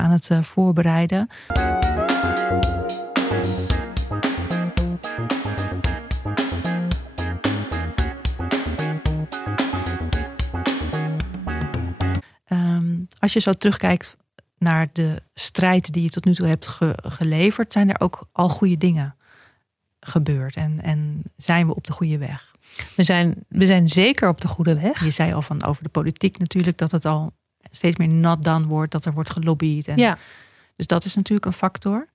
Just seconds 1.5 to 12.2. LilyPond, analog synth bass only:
\new Staff \with { instrumentName = "Analog synth bass" } { \clef bass \time 4/4 \key f \phrygian \tempo 4 = 112 ees,8 ees,8 r16 f,16 r16 ges,16 f,8 r8. aes,16 g,16 ges,16 | f,16 r8 aes,16 r16 f,16 f8 f8 r16 bes,16 r16 aes,16 g,16 ges,16 | f,16 r8 aes,16 r16 f,16 f8. r16 f,8 aes,8 e,8 | ees,16 r8 f,16 r16 ees,16 ees8 ees8 r16 aes,16 r16 ges,16 f,16 e,16 |
ees,16 r8 f,16 r16 ees,16 ees8. r16 ees,8 f,8 ges,8 | }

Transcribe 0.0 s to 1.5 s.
aan het eh, voorbereiden.